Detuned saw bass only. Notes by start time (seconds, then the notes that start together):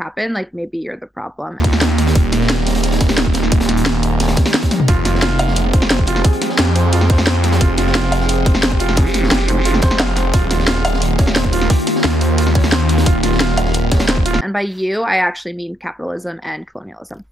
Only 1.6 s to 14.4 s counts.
Already playing: D#2
2.15 D#1
3.01 D#1
3.52 D#1
4.88 F1
5.73 F1
6.59 F2
7.61 F1
8.46 F1
9.82 F1
10.34 D#1
11.19 D#1
12.04 D#2
13.06 D#1
13.92 D#1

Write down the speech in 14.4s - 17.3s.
And by you, I actually mean capitalism and colonialism.